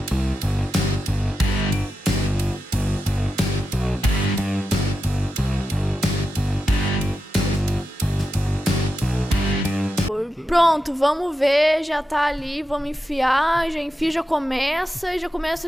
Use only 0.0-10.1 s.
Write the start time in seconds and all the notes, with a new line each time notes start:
0.08 C2, ride
0.41 G1, ride
0.74 G1, snare, ride
1.06 G1, ride
1.40 G1 G2 D3 G3, kick, ride
1.72 ride
2.06 G1, snare, ride
2.39 ride
2.72 G1, ride
3.06 G1, ride
3.38 G1, snare, ride
3.72 B1, ride
4.04 G1 G2 D3 G3, kick, ride
4.37 G2, ride
4.71 G1, snare, ride
5.03 G1, ride
5.36 C2, ride
5.70 G1, ride
6.03 G1, snare, ride
6.35 G1, ride
6.68 G1 G2 D3 G3, kick, ride
7.01 ride
7.34 G1, snare, ride
7.53 snare
7.68 ride
8.00 G1, ride
8.18 snare
8.33 G1, ride
8.66 G1, snare, ride
8.98 B1, ride
9.31 G1 G2 D3 G3, kick, ride
9.65 G2, ride
9.97 G1, snare, ride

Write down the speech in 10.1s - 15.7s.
Pronto, vamos ver, já tá ali, vamos enfiar, já enfia, já começa, e já começa,